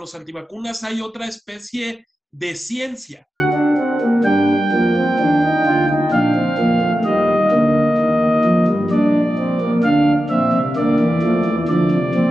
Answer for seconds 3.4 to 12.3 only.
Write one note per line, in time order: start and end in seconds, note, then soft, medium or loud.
3.53 3.73 D4 medium
3.77 3.98 C4 medium
4.01 4.21 A#3 soft
4.24 4.54 G2 medium
4.24 4.54 G3 medium
4.24 4.54 D4 medium
4.24 5.86 G5 medium
4.72 5.01 F2 medium
4.72 5.01 F3 medium
4.72 4.92 A#3 medium
4.96 5.16 C4 medium
5.19 5.48 D#2 medium
5.19 5.48 D#3 medium
5.19 5.39 D4 medium
5.43 5.63 D#4 medium
5.66 5.95 D2 medium
5.66 5.95 D3 medium
5.66 5.86 F4 medium
5.89 6.09 D#4 medium
6.12 6.41 A#1 medium
6.12 6.41 A#2 medium
6.12 6.32 D4 medium
6.12 6.92 F5 medium
6.35 6.55 C4 medium
6.58 6.87 F2 medium
6.58 6.87 F3 medium
6.58 6.78 A#3 medium
6.82 7.02 A3 medium
7.05 7.34 D#2 medium
7.05 7.34 D#3 medium
7.05 7.34 G3 medium
7.05 8.65 D#5 medium
7.52 7.80 D2 medium
7.52 7.81 D3 medium
7.52 8.72 A#3 medium
7.98 8.27 D#2 medium
7.98 8.27 D#3 medium
8.45 8.65 F2 medium
8.45 8.65 F3 medium
8.68 8.88 G2 medium
8.68 8.88 G3 medium
8.91 9.71 A#1 medium
8.91 9.70 A#2 medium
8.91 9.20 D4 medium
8.91 9.70 D5 medium
9.38 9.58 C4 medium
9.61 9.81 A#3 medium
9.83 10.12 D2 medium
9.83 10.12 D3 medium
9.83 10.12 D4 medium
9.83 10.12 F5 medium
10.30 10.50 A#1 medium
10.30 10.50 A#2 medium
10.30 10.58 C4 medium
10.30 10.58 E5 medium
10.53 10.73 C2 medium
10.53 10.73 C3 medium
10.76 10.96 D2 medium
10.76 10.96 D3 medium
10.76 11.05 A#3 medium
10.76 11.55 D5 medium
11.00 11.19 E2 medium
11.00 11.19 E3 medium
11.22 11.42 F2 medium
11.22 11.42 F3 medium
11.22 11.51 A3 medium
11.45 11.65 E2 medium
11.45 11.65 E3 medium
11.68 11.88 D2 medium
11.68 11.88 D3 medium
11.68 11.97 F3 medium
11.68 12.30 D5 medium
11.91 12.11 C2 medium
11.91 12.11 C3 medium
12.15 12.30 A#1 medium
12.15 12.30 A#2 medium
12.15 12.30 C4 medium